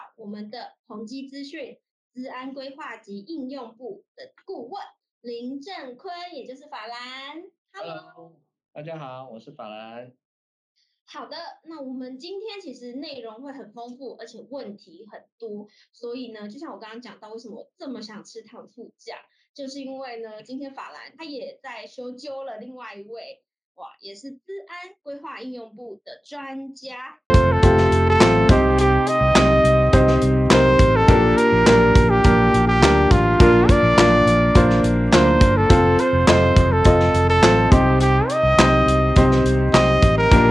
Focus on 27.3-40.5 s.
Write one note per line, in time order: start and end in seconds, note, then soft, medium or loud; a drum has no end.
27.30 27.63 A3 medium
27.30 27.63 C4 medium
27.30 27.63 F4 medium
27.30 28.51 A4 medium
27.30 27.53 C5 medium
27.34 27.58 F1 medium
27.34 kick medium
27.34 closed hi-hat medium
27.52 28.08 A4 medium
27.63 27.87 F1 medium
27.63 28.10 A3 medium
27.63 28.10 C4 medium
27.63 28.10 F4 medium
27.63 28.10 G4 medium
27.63 kick medium
27.63 closed hi-hat medium
27.77 snare soft
27.91 28.15 F1 medium
27.91 closed hi-hat medium
28.10 28.48 A4 medium
28.20 28.44 A1 medium
28.20 28.49 A3 medium
28.20 28.48 C4 soft
28.20 28.49 F4 medium
28.20 28.48 C5 medium
28.20 snare medium
28.20 clap medium
28.20 closed hi-hat medium
28.49 28.96 C2 medium
28.49 29.32 C3 medium
28.49 29.20 C4 medium
28.49 29.20 D#4 medium
28.49 29.20 G4 medium
28.49 28.77 G4 medium
28.49 29.20 C5 medium
28.49 kick medium
28.49 closed hi-hat medium
28.78 29.10 G4 medium
28.78 closed hi-hat medium
29.07 30.23 D#5 medium
29.07 closed hi-hat medium
29.21 29.33 C2 medium
29.35 29.59 C2 medium
29.35 29.83 C4 medium
29.35 29.83 D#4 medium
29.35 29.83 G4 medium
29.35 29.83 D#5 medium
29.35 snare medium
29.35 clap medium
29.35 closed hi-hat medium
29.64 29.88 C2 medium
29.64 closed hi-hat medium
29.93 30.17 C2 medium
29.93 30.40 C4 medium
29.93 30.41 D#4 medium
29.93 30.40 G4 medium
29.93 30.41 C5 medium
29.93 kick medium
29.93 closed hi-hat medium
30.08 snare soft
30.22 30.46 C2 medium
30.22 closed hi-hat medium
30.50 30.75 C2 medium
30.50 30.98 C4 medium
30.50 30.98 D#4 medium
30.50 30.98 G4 soft
30.50 30.98 A#4 medium
30.50 30.98 C5 medium
30.50 snare medium
30.50 clap medium
30.50 closed hi-hat medium
30.79 31.03 A1 medium
30.79 kick medium
30.79 closed hi-hat medium
30.96 31.39 A4 medium
31.08 31.32 A#1 medium
31.08 31.91 A#2 medium
31.08 31.56 A#3 medium
31.08 31.56 D4 medium
31.08 31.55 G4 medium
31.08 31.56 A#4 medium
31.08 kick medium
31.08 closed hi-hat medium
31.37 31.66 A#4 medium
31.37 closed hi-hat medium
31.52 31.64 A#1 medium
31.66 31.91 A#1 medium
31.66 32.14 A#3 medium
31.66 32.14 D4 medium
31.66 32.14 G4 medium
31.66 32.14 A#4 medium
31.66 32.11 A#4 medium
31.66 snare medium
31.66 clap medium
31.66 closed hi-hat medium
31.95 32.19 A#1 medium
31.95 kick medium
31.95 closed hi-hat medium
32.10 32.68 G4 medium
32.24 32.48 A#1 medium
32.24 32.72 A#3 medium
32.24 32.72 D4 medium
32.24 32.72 G4 medium
32.24 32.72 A#4 medium
32.24 kick medium
32.24 closed hi-hat medium
32.54 32.82 A#1 medium
32.54 closed hi-hat medium
32.68 33.13 G4 medium
32.82 33.06 D2 medium
32.82 33.29 A#3 medium
32.82 33.29 D4 medium
32.82 33.29 G4 medium
32.82 33.29 A#4 medium
32.82 snare medium
32.82 clap medium
32.82 closed hi-hat medium
33.11 33.34 A1 medium
33.11 33.40 F4 medium
33.11 kick medium
33.11 closed hi-hat medium
33.40 33.63 A#1 medium
33.40 34.22 A#2 medium
33.40 33.87 A#3 medium
33.40 33.87 D4 medium
33.40 33.87 F4 medium
33.40 33.71 F4 medium
33.40 33.87 A#4 medium
33.40 kick loud
33.40 closed hi-hat medium
33.69 34.85 D5 medium
33.69 kick medium
33.69 closed hi-hat medium
33.83 33.95 A#1 medium
33.97 34.21 A#1 medium
33.97 34.45 A#3 medium
33.97 34.45 D4 medium
33.97 34.45 F4 medium
33.97 34.45 A#4 medium
33.97 snare medium
33.97 clap medium
33.97 closed hi-hat medium
34.26 34.49 A#1 medium
34.26 closed hi-hat medium
34.55 34.79 A#1 medium
34.55 35.02 A#3 medium
34.55 35.02 D4 medium
34.55 35.02 F4 medium
34.55 35.03 C5 medium
34.55 kick medium
34.55 closed hi-hat medium
34.70 snare soft
34.83 35.07 A#1 medium
34.83 closed hi-hat medium
35.12 35.36 D2 medium
35.12 35.60 A#3 medium
35.12 35.60 D4 soft
35.12 35.60 F4 medium
35.12 35.60 A#4 medium
35.12 35.59 C5 medium
35.12 snare medium
35.12 clap medium
35.12 closed hi-hat medium
35.40 35.65 G1 medium
35.40 kick medium
35.40 closed hi-hat medium
35.57 36.01 A4 medium
35.70 35.94 F1 medium
35.70 36.17 C4 medium
35.70 36.17 F4 medium
35.70 36.17 A4 medium
35.70 36.17 C5 medium
35.70 kick medium
35.70 closed hi-hat medium
35.99 36.28 C5 medium
35.99 closed hi-hat medium
36.13 36.25 F1 medium
36.27 36.51 F1 medium
36.27 36.75 C4 medium
36.27 36.75 F4 medium
36.27 36.75 A4 medium
36.27 36.74 C5 medium
36.27 36.75 D#5 medium
36.27 snare loud
36.27 clap medium
36.27 closed hi-hat medium
36.56 36.80 F1 medium
36.56 kick medium
36.56 closed hi-hat medium
36.72 37.29 A4 medium
36.84 37.09 F1 medium
36.84 37.33 C4 medium
36.84 37.33 F4 medium
36.84 37.33 A4 medium
36.84 37.33 D#5 medium
36.84 kick medium
36.84 closed hi-hat medium
37.00 snare soft
37.14 37.38 F1 medium
37.14 closed hi-hat medium
37.30 37.73 A4 medium
37.42 37.66 A1 medium
37.42 37.70 C4 medium
37.42 37.72 F4 medium
37.42 37.72 A4 medium
37.42 37.70 C5 medium
37.42 snare medium
37.42 clap medium
37.42 closed hi-hat medium
37.72 38.19 C2 medium
37.72 38.54 C3 medium
37.72 38.42 C4 medium
37.72 38.42 D#4 medium
37.72 38.42 G4 medium
37.72 38.01 G4 medium
37.72 38.42 C5 medium
37.72 kick medium
37.72 closed hi-hat medium
38.00 38.32 G4 medium
38.00 closed hi-hat medium
38.30 39.45 D#5 medium
38.30 closed hi-hat medium
38.43 38.55 C2 medium
38.57 38.82 C2 medium
38.57 39.06 C4 medium
38.57 39.06 D#4 medium
38.57 39.06 G4 medium
38.57 39.06 C5 medium
38.57 snare medium
38.57 clap medium
38.57 closed hi-hat medium
38.86 39.10 C2 medium
38.86 closed hi-hat medium
39.16 39.40 C2 medium
39.16 39.64 C4 medium
39.16 39.64 D#4 medium
39.16 39.64 G4 medium
39.16 39.64 C5 medium
39.16 kick medium
39.16 closed hi-hat medium
39.31 snare soft
39.44 39.68 C2 medium
39.44 closed hi-hat medium
39.73 39.97 C2 medium
39.73 40.21 C4 medium
39.73 40.21 D#4 medium
39.73 40.21 G4 medium
39.73 40.21 C5 medium
39.73 40.14 D#5 medium
39.73 snare medium
39.73 clap medium
39.73 closed hi-hat medium
40.02 40.26 A1 medium
40.02 kick medium
40.02 closed hi-hat medium
40.18 40.51 A#4 medium
40.31 40.51 A#1 medium
40.31 40.51 A#2 medium
40.31 40.51 A#3 medium
40.31 40.51 D4 medium
40.31 40.51 G4 medium
40.31 40.51 A#4 medium
40.31 kick loud
40.31 closed hi-hat medium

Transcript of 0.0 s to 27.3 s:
我们的宏基资讯治安规划及应用部的顾问。林正坤，也就是法兰，Hello，大家好，我是法兰。好的，那我们今天其实内容会很丰富，而且问题很多，所以呢，就像我刚刚讲到，为什么我这么想吃糖醋酱，就是因为呢，今天法兰他也在修究了另外一位，哇，也是资安规划应用部的专家。